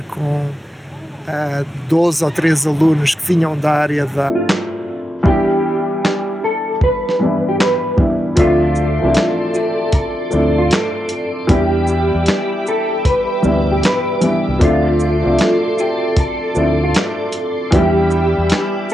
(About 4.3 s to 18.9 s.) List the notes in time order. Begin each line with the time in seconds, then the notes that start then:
Already playing: F3 A3 C4 D4 E4 G4
4.35 F4
4.49 snare, clap
5.23 E3 G3 B3 D4 E4, kick
5.27 G4
6.05 snare, clap
6.44 A4
6.81 B4, kick
7.09 snare
7.19 E3 G3 B3 D4 E4
7.49 G4
7.60 B4, snare, clap
7.96 E3 G3 B3 D4 E4, kick
8.36 D2 F3 A3 C4 D4 F4 A4 D5 E5 C6 D6, kick, closed hi-hat
8.76 shaker
9.01 C2 E3 A3 C4 D4 E5
9.08 F3
9.14 snare, clap, closed hi-hat
9.54 G4, shaker
9.92 A4, kick, closed hi-hat
10.30 D2 F3 A3 C4 D4, shaker
10.34 E4
10.58 F4
10.71 snare, clap, closed hi-hat
11.09 closed hi-hat, shaker
11.47 E2 E3 G3 B3 D4 E4 G4 E5 B5, kick, closed hi-hat
11.87 shaker
12.15 E2
12.26 snare, clap, closed hi-hat
12.67 A4, shaker
13.05 B4, kick, closed hi-hat
13.42 D2 E3 G3 B3 D4 E4, shaker
13.71 G4
13.83 B4, snare, clap, closed hi-hat
14.20 E3 G3 B3 D4 E4, closed hi-hat, shaker
14.48 C2
14.59 D2 F3 A3 C4 D4 A4 D5 E5 C6, kick, closed hi-hat
14.64 F4
15.00 shaker
15.24 C2 F3 A3 C4 D4 E5
15.39 snare, clap, closed hi-hat
15.79 G4, shaker
16.16 A4, kick, closed hi-hat
16.54 D2 F3 A3 C4 D4 E4, shaker
16.84 F4
16.94 snare, clap, closed hi-hat
17.32 closed hi-hat, shaker
17.71 E2 E3 F3 B3 D4 E4 G4 E5 B5, kick, closed hi-hat
17.75 G3 G4
18.11 shaker
18.38 E2
18.49 snare, clap, closed hi-hat
18.90 shaker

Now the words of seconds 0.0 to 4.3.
com uh, eh, 12 ou 13 alunos que vinham da área da